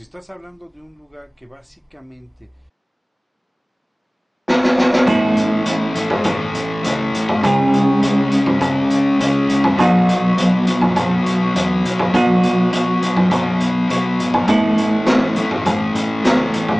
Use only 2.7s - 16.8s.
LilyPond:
<<
  \new Staff \with { instrumentName = "Overdriven electric guitar" } { \time 4/4 \key a \lydian \tempo 4 = 102 r1 | <a b e' a'>1 | <cis gis cis' eis' gis'>1 | <b, fis b dis' fis'>1 |
<b, fis b dis' fis'>1 | <a b e' a'>1 | }
  \new Staff \with { instrumentName = "Distorted electric guitar" } { \clef bass \time 4/4 \key a \lydian r1 | <a, e a>4 <a, e a>8 <e a>8 <a, e a>4 <a, e a>4 | <cis gis cis'>4 <cis gis cis'>8 <gis cis'>8 <cis gis cis'>4 <cis gis cis'>4 | <b, fis b>4 <b, fis b>8 <fis b>8 <b, fis b>4 <b, fis b>4 |
<b, fis b>4 <b, fis b>8 <fis b>8 <b, fis b>4 <b, fis b>4 | <a, e a>4 <a, e a>8 <e a>8 <a, e a>4 <a, e a>4 | }
  \new Staff \with { instrumentName = "Fingered electric bass" } { \clef bass \time 4/4 \key a \lydian r1 | a,,8 a,,8 a,,8 a,,8 a,,8 a,,8 cis,8 a,,8 | cis,8 cis,8 cis,4 cis,4 cis,8 cis,8 | b,,8 b,,8 b,,8 b,,8 b,,8 b,,8 e,8 b,,8 |
b,,8 b,,8 b,,4 b,,4 b,,8 gis,,8 | a,,8 a,,8 a,,8 a,,8 a,,8 a,,8 cis,8 a,,8 | }
  \new DrumStaff \with { instrumentName = "Drums" } \drummode { \time 4/4 r4 r4 r4 sn16 sn16 sn16 sn16 | <hh bd>8 hh8 hh8 hh16 bd16 <hh bd>8 hh8 hh8 hh16 bd16 | <hh bd>8 hh8 hh8 hh16 bd16 <hh bd>8 hh8 hh8 hh16 bd16 | <hh bd>8 hh8 hh8 hh16 bd16 <hh bd>8 hh8 hh8 hh16 bd16 |
<hh bd>8 hh8 hh8 hh16 bd16 <hh bd>8 hh8 hh8 hh16 bd16 | <hh bd>8 hh8 <hh sn>8 hh16 bd16 <hh bd>8 hh8 <hh sn>8 hh16 bd16 | }
>>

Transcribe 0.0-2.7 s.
estás hablando de un lugar que básicamente